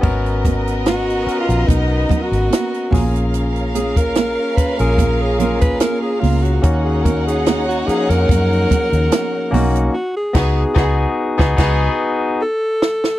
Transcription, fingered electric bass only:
X:1
M:4/4
L:1/16
Q:"Swing 16ths" 1/4=73
K:G#dor
V:1 name="Fingered electric bass" clef=bass
G,,,6 z A,,, B,,,2 z G,,, z2 A,,,2- | A,,,6 z A,,,4- A,,, z2 C,,2 | D,,6 z E,, F,,2 z D,, z2 B,,,2 | z2 C,,2 C,,2 z C,, C,,2 z6 |]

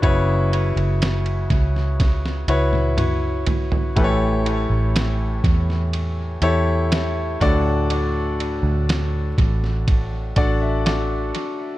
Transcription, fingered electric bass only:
X:1
M:4/4
L:1/16
Q:1/4=61
K:D
V:1 name="Fingered electric bass" clef=bass
F,,,3 F,,,3 C,,4 C,,4 z2 | A,,,3 A,,,3 E,,4 E,,4 D,,2- | D,,3 D,,3 A,,,4 A,,,4 z2 |]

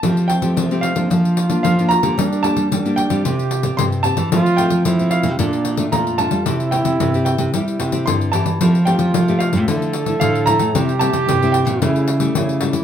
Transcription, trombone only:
X:1
M:4/4
L:1/8
Q:1/4=112
K:F
V:1 name="Trombone"
C4 F4 | D2 D2 G3 z | F2 E2 D2 F2 | E4 E3 z |
F4 A4 | G4 E2 E2 |]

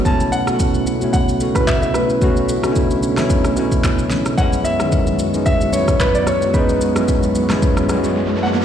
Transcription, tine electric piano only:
X:1
M:4/4
L:1/16
Q:"Swing 16ths" 1/4=111
K:F#phr
V:1 name="Tine electric piano"
[B,,F,A,CE]2 z [B,,F,A,CF]3 z [B,,F,A,CE]2 z [B,,F,A,CF]4- [B,,F,A,CF] z | [B,,F,A,CF]2 z [B,,F,A,CDE]3 z [B,,F,A,CE]2 z [B,,F,A,CE]4- [B,,F,A,CE] z | [F,,^G,B,CE]2 z [F,,^D,G,B,C]3 z [F,,G,B,C^D]2 z [F,,G,B,CE]4- [F,,G,B,CE] z | [F,,^G,B,C^D]2 z [F,,G,B,CE]3 z [F,,G,B,CE]2 z [F,,G,B,CEF]4- [F,,G,B,CEF] z |]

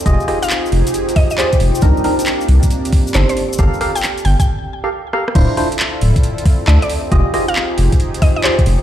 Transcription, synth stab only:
X:1
M:4/4
L:1/16
Q:"Swing 16ths" 1/4=136
K:Fmix
V:1 name="Synth stab"
[FG_Ae]2 [FGAe] z8 z [FGAd] z3 | [CDEB]2 [CDEB] z8 z [CDEA] z3 | [GABf]2 [GABf] z8 [GABf] z2 [GABf] z | [D=EFc]2 [DEFc] z8 z [DEFA] z3 |
[FG_Ae]2 [FGAe] z8 z [FGAd] z3 |]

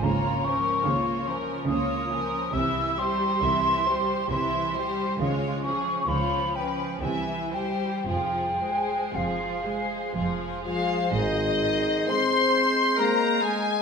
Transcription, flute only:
X:1
M:3/4
L:1/8
Q:1/4=67
K:Fm
V:1 name="Flute"
b d'2 z e'2 | =e' c'3 c'2 | z d' _c' g a g | g2 f3 f |
[K:Ab] e2 c'2 b a |]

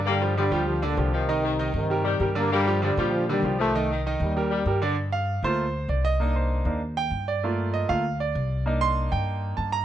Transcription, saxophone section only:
X:1
M:4/4
L:1/8
Q:1/4=195
K:Cdor
V:1 name="Saxophone section" clef=bass
B,2 F, G,4 F,- | F, E,4 G,3 | B,2 F, G,4 F,- | F, E,4 G,3 |
z8 | z8 | z8 | z8 |]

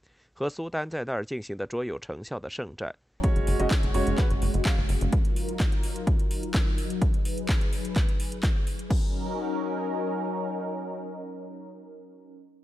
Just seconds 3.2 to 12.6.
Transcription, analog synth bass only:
X:1
M:4/4
L:1/16
Q:1/4=127
K:F#
V:1 name="Analog synth bass" clef=bass
z F,,, F,,, F,,, z F,,, F,,, F,,, z F,,, F,,, F,,, z F,,, F,,, F,,, | z16 | z16 | z16 |
z16 |]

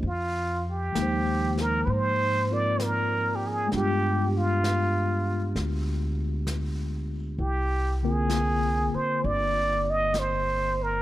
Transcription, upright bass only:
X:1
M:4/4
L:1/8
Q:"Swing" 1/4=65
K:Fdor
V:1 name="Upright bass" clef=bass
F,,2 E,,2 A,,4 | G,,4 D,,4 | C,,3 z G,,,4 |]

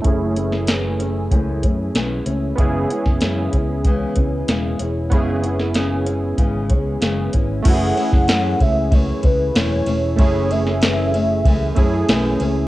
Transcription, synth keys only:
X:1
M:4/4
L:1/8
Q:1/4=95
K:F#m
V:1 name="Synth keys"
[A,CEG]8 | [B,CEG]8 | [B,CEG]8 | [A,CEFG]8 |
[A,CEG]4- [A,CEG] [A,CEG]3 |]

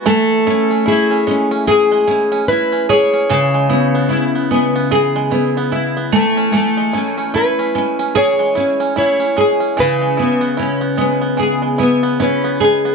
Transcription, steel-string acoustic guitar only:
X:1
M:4/4
L:1/8
Q:"Swing 16ths" 1/4=74
K:C#m
V:1 name="Steel-string acoustic guitar"
A2 G2 G2 B c- | c2 z6 | z2 B2 c2 c2 | B2 z4 B2 |]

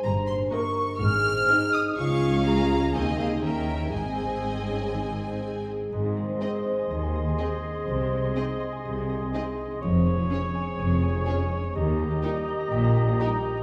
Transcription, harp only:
X:1
M:4/4
L:1/16
Q:1/4=124
K:Ab
V:1 name="Harp"
[G,,E]2 B,2 B2 E2 A,,2 C2 A2 E2 | D,2 D2 A2 F2 E,2 [EA]2 E,2 [_FB]2 | A,,2 C2 A2 E2 E,2 C2 A2 E2 | A,, E, C E A c e a e a e a e A E C |
C, C A, E A E e a e a e a e A E A, | F, A, D A D d a d a d a d a A D A, | E, B, E G B e g b g b g b g B G E |]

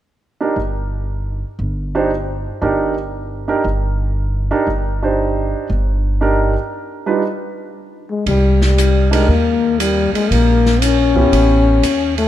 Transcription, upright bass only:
X:1
M:4/4
L:1/8
Q:"Swing" 1/4=117
K:Cm
V:1 name="Upright bass" clef=bass
z2 G,,,3 z G,,,2- | G,,, z G,,,3 z G,,,2- | G,,, z G,,,3 z G,,,2- | G,,, z6 z |
C,,4 E,,3 z | B,,,4 =A,,,2 E,,2 |]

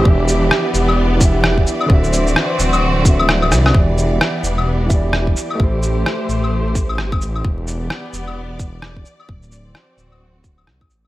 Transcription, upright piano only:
X:1
M:4/4
L:1/8
Q:"Swing 16ths" 1/4=130
K:Em
V:1 name="Upright piano"
[E,DGe]4- [E,DGe] [E,DGe]3 | [D,CFe]4- [D,CFe] [D,CFe]3 | [E,EGd]4- [E,EGd] [E,EGd]3 | [A,EGc]4- [A,EGc] z3 |
z8 | z8 |]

